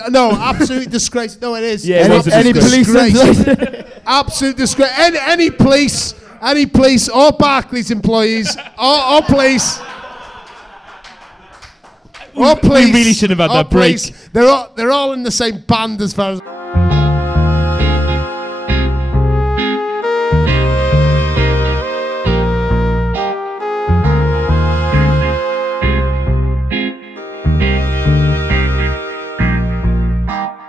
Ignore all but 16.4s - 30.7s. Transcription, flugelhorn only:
X:1
M:4/4
L:1/8
Q:"Swing 16ths" 1/4=67
K:Eb
V:1 name="Flugelhorn"
F3 z3 A2 | B c2 B c B2 G | A B c4- c z | z8 |]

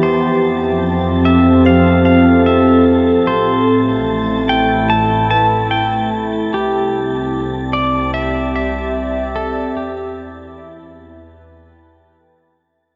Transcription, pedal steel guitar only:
X:1
M:4/4
L:1/8
Q:1/4=74
K:Flyd
V:1 name="Pedal steel guitar"
c3 e f f e z | c3 g a a g z | G3 d e e2 A | G6 z2 |]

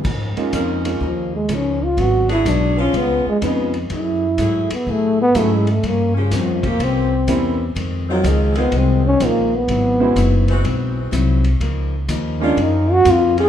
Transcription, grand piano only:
X:1
M:4/4
L:1/8
Q:"Swing" 1/4=125
K:Db
V:1 name="Grand piano"
z [A,B,DEF]2 [A,B,DEF] z4 | z6 [F,A,_CDE] z | z6 [G,A,=A,D_F] z | z6 [=G,B,CD=E] z |
z6 [F,A,CEF] z | z [A,=B,C=EG] z6 | z3 [A,B,DEF] z4 |]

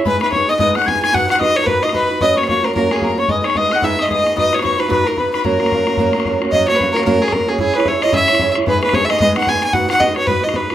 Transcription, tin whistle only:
X:1
M:4/4
L:1/8
Q:"Swing" 1/4=223
K:F#mix
V:1 name="Tin whistle"
b b c' d' d' f' g' g' | f' f' d' c' b d' b2 | d' c' c' a a g a c' | d' c' d' f' e' d' d' z |
d'2 c' b b a b b | a6- a z | z8 | z8 |
z8 | z8 |]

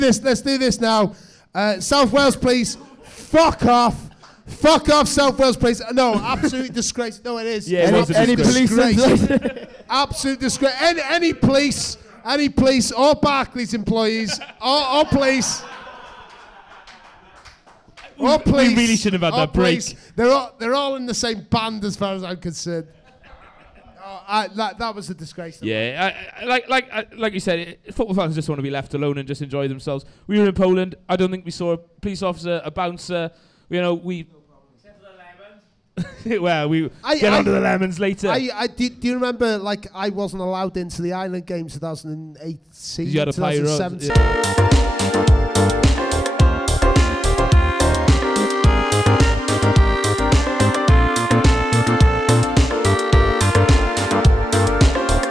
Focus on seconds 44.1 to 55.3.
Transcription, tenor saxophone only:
X:1
M:4/4
L:1/16
Q:1/4=107
K:Gm
V:1 name="Tenor saxophone"
B6 z8 z2 | z4 F2 G2 F2 E2 G4 | _A4 B2 G2 G4 D3 z | F4 A4 A4 z2 G2 |
G2 F6 z8 |]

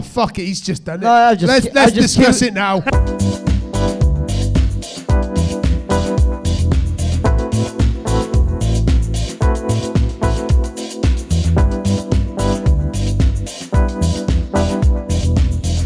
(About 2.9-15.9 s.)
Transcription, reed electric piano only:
X:1
M:4/4
L:1/8
Q:1/4=111
K:Ador
V:1 name="Reed electric piano"
[G,B,DEB]3 [G,B,DEB]4 z | [G,B,DEB]3 [G,B,DEB]4- [G,B,DEB] | [A,CEFB]3 [A,CEFB]4- [A,CEFB] | [A,CEFB]3 [A,CEFB]4- [A,CEFB] |
[G,B,DEB]3 [G,B,DEB]4 z | [G,B,DEB]3 [G,B,DEB]4- [G,B,DEB] |]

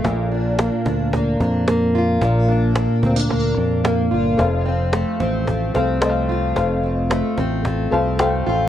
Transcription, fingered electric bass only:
X:1
M:4/4
L:1/16
Q:1/4=110
K:Bb
V:1 name="Fingered electric bass" clef=bass
B,,,4- B,,, z D,,4 F,,6 | B,,,4- B,,, z D,,4 F,,4 G,,,2 | F,,,4- F,,, z A,,,4 C,,6 | F,,,4- F,,, z A,,,4 C,,4 A,,,2 |]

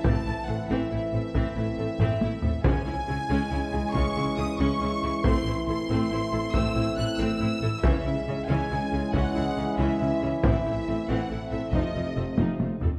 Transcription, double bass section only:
X:1
M:12/8
L:1/8
Q:3/8=92
K:Alyd
V:1 name="Double bass section" clef=bass
A,,, A,,, A,,, A,,, A,,, A,,, A,,, A,,, A,,, A,,, A,,, A,,, | C,, C,, C,, C,, C,, C,, C,, C,, C,, C,, C,, C,, | A,,, A,,, A,,, A,,, A,,, A,,, A,,, A,,, A,,, A,,, A,,, A,,, | C,, C,, C,, C,, C,, C,, C,, C,, C,, C,, C,, C,, |
A,,, A,,, A,,, A,,, A,,, A,,, =F,,, F,,, F,,, F,,, F,,, F,,, |]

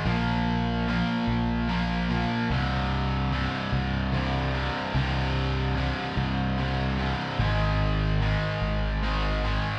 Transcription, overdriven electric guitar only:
X:1
M:6/8
L:1/8
Q:3/8=49
K:Cm
V:1 name="Overdriven electric guitar" clef=bass
[B,,F,B,]2 [B,,F,B,]2 [B,,F,B,] [B,,F,B,] | [C,,G,,C,]2 [C,,G,,C,]2 [C,,G,,C,] [C,,G,,C,] | [C,,G,,C,]2 [C,,G,,C,]2 [C,,G,,C,] [C,,G,,C,] | [A,,E,A,]2 [A,,E,A,]2 [A,,E,A,] [A,,E,A,] |]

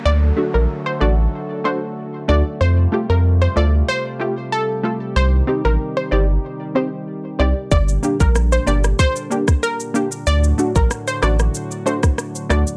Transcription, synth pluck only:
X:1
M:4/4
L:1/16
Q:1/4=94
K:Dphr
V:1 name="Synth pluck"
d z2 B z c d z3 c z3 d z | c z2 B z c d z c3 z A3 z | c z2 B z c d z3 c z3 d z | d z2 B z c d z c3 z B3 z |
d z2 B z c d z3 c z3 d z |]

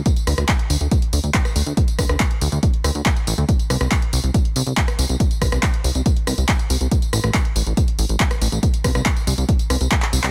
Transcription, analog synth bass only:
X:1
M:4/4
L:1/16
Q:1/4=140
K:C
V:1 name="Analog synth bass" clef=bass
z2 D,, D,, z2 D,, D,, z2 D,, D,, z2 D,, D,, | z2 D,, D,, z2 D,, D,, z2 D,, D,, z2 A,,, D,, | z2 C,, C,, z2 C,, C,, z2 C,, C,, z2 C,, C,, | z2 C,, C,, z2 C,, C,, z2 C,, C,, z2 C,, C,, |
z2 A,,, A,,, z2 A,,, A,,, z2 A,,, A,,, z2 A,,, A,,, | z2 C,, C,, z2 C,, C,, z2 C,, C,, z2 C,, C,, |]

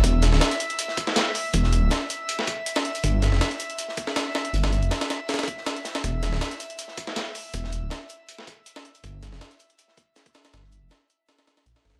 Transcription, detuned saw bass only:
X:1
M:4/4
L:1/16
Q:1/4=160
K:Em
V:1 name="Detuned saw bass" clef=bass
E,,,3 D,,, z12 | E,,,3 D,,, z12 | G,,,3 =F,,, z12 | G,,,3 =F,,, z12 |
E,,,3 D,,, z12 | E,,,3 D,,, z12 | G,,,3 =F,,, z12 | G,,,3 =F,,, z8 _B,,, z G,,, C,, |]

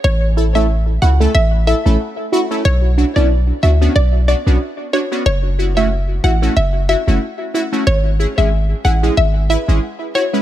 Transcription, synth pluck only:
X:1
M:4/4
L:1/16
Q:"Swing 16ths" 1/4=92
K:A
V:1 name="Synth pluck"
c z2 e2 z f2 e z e z4 z | c z2 d2 z e2 d z d z3 c z | c z2 e2 z f2 e z e z4 z | c z2 e2 z f2 e z e z3 c z |]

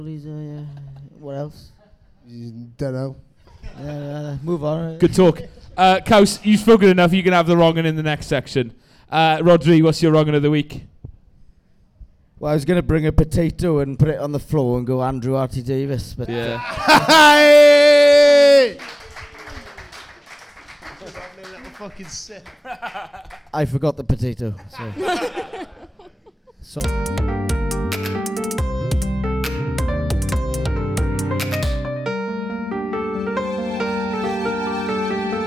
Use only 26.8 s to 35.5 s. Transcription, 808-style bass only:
X:1
M:4/4
L:1/16
Q:1/4=138
K:Gm
V:1 name="808-style bass" clef=bass
G,,,2 G,, G,,3 G,,,3 G,,3 z4 | C,,2 C, C,,6 E, C,, E,,3 G,,2 | C,,3 G,,3 G,,6 z4 | z16 |
z16 |]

